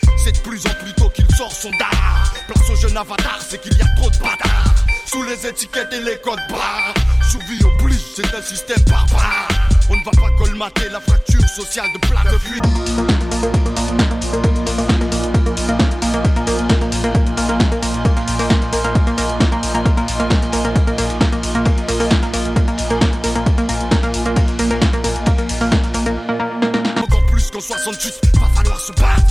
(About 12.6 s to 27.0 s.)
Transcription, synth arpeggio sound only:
12.64 12.70 A#3 loud
12.75 12.81 A#3 loud
12.98 13.04 A#3 loud
13.09 13.15 A#3 loud
13.32 13.38 A#3 loud
13.43 13.49 A#3 loud
13.66 13.72 A#3 loud
13.77 13.83 A#3 loud
13.99 14.05 A#3 loud
14.11 14.17 A#3 loud
14.33 14.39 A#3 loud
14.44 14.51 A#3 loud
14.67 14.73 A#3 loud
14.78 14.84 A#3 loud
15.01 15.07 A#3 loud
15.12 15.18 A#3 loud
15.34 15.41 A#3 loud
15.46 15.52 A#3 loud
15.69 15.75 A#3 loud
15.80 15.86 A#3 loud
16.02 16.08 A#3 loud
16.14 16.20 A#3 loud
16.36 16.42 A#3 loud
16.47 16.54 A#3 loud
16.70 16.76 A#3 loud
16.81 16.87 A#3 loud
17.04 17.10 A#3 loud
17.15 17.21 A#3 loud
17.38 17.44 A#3 loud
17.49 17.55 A#3 loud
17.72 17.78 A#3 loud
17.82 17.89 A#3 loud
18.05 18.11 A#3 loud
18.17 18.23 A#3 loud
18.39 18.45 A#3 loud
18.50 18.57 A#3 loud
18.73 18.79 A#3 loud
18.84 18.90 A#3 loud
19.07 19.13 A#3 loud
19.18 19.24 A#3 loud
19.41 19.47 A#3 loud
19.52 19.58 A#3 loud
19.75 19.81 A#3 loud
19.85 19.92 A#3 loud
19.97 20.03 A#3 loud
20.20 20.26 A#3 loud
20.31 20.37 A#3 loud
20.53 20.59 A#3 loud
20.65 20.71 A#3 loud
20.87 20.93 A#3 loud
20.98 21.05 A#3 loud
21.21 21.27 A#3 loud
21.32 21.38 A#3 loud
21.55 21.61 A#3 loud
21.66 21.72 A#3 loud
21.88 21.95 A#3 loud
22.00 22.06 A#3 loud
22.23 22.29 A#3 loud
22.34 22.40 A#3 loud
22.56 22.63 A#3 loud
22.68 22.74 A#3 loud
22.90 22.96 A#3 loud
23.01 23.08 A#3 loud
23.24 23.30 A#3 loud
23.36 23.41 A#3 loud
23.58 23.64 A#3 loud
23.69 23.75 A#3 loud
23.91 23.98 A#3 loud
24.03 24.09 A#3 loud
24.26 24.32 A#3 loud
24.37 24.43 A#3 loud
24.59 24.66 A#3 loud
24.71 24.77 A#3 loud
24.93 24.99 A#3 loud
25.04 25.11 A#3 loud
25.27 25.33 A#3 loud
25.38 25.44 A#3 loud
25.61 25.67 A#3 loud
25.72 25.78 A#3 loud
25.94 26.01 A#3 loud
26.06 26.12 A#3 loud
26.29 26.35 A#3 loud
26.39 26.46 A#3 loud
26.62 26.69 A#3 loud
26.74 26.80 A#3 loud
26.97 27.02 A#3 loud

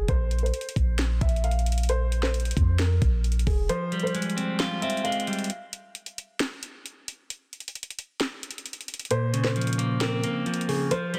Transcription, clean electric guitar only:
3.69 4.82 F3 medium
3.92 5.04 G3 medium
4.14 5.03 G#3 medium
4.37 4.81 C4 medium
4.60 5.50 F4 loud
4.82 5.50 C4 medium
5.05 5.50 G#3 medium
5.27 5.50 G3 medium
9.11 10.23 A#2 medium
9.33 10.46 C#3 medium
9.56 10.45 F3 medium
9.78 10.23 A#3 medium
10.01 10.91 C4 loud
10.24 10.91 A#3 medium
10.46 10.90 F3 medium
10.69 10.91 C#3 medium
10.91 11.19 F3 medium
11.14 11.19 G3 medium

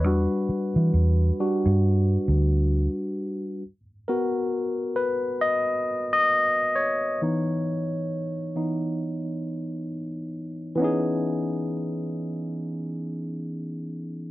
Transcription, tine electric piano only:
0.00 0.44 B4 medium
0.04 0.67 G3 soft
0.04 0.67 D4 soft
0.04 0.68 F#4 medium
1.40 1.79 G3 soft
1.40 1.80 D4 soft
1.40 1.80 F#4 soft
4.08 7.17 B3 soft
4.08 7.17 F#4 medium
4.08 7.17 A#4 medium
4.96 5.38 B4 medium
5.41 6.09 D#5 medium
6.13 6.71 D#5 medium
6.75 9.85 C#5 medium
7.22 7.84 E3 soft
7.22 7.84 B3 soft
7.22 7.85 D#4 medium
8.56 8.96 E3 soft
8.56 8.96 B3 soft
8.56 8.96 D#4 soft
10.75 14.30 E3 medium
10.75 14.30 B3 medium
10.79 14.30 C#4 medium
10.79 14.30 D#4 medium
10.84 14.30 G#4 medium

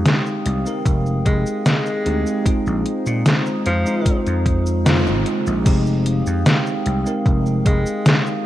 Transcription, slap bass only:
0.46 0.63 C2 loud
0.86 1.19 F1 medium
1.26 1.43 F1 medium
2.06 2.23 D2 medium
2.46 muted slap bass stroke soft
2.67 2.83 A#1 medium
3.07 3.22 A#2 medium
3.66 3.83 F2 medium
4.27 5.08 F2 medium
5.07 5.23 G#1 medium
5.47 5.63 A#1 medium
5.66 6.21 F1 loud
6.27 6.42 F2 medium
6.86 7.03 C2 medium
7.26 7.59 F1 medium
7.66 7.83 F1 medium

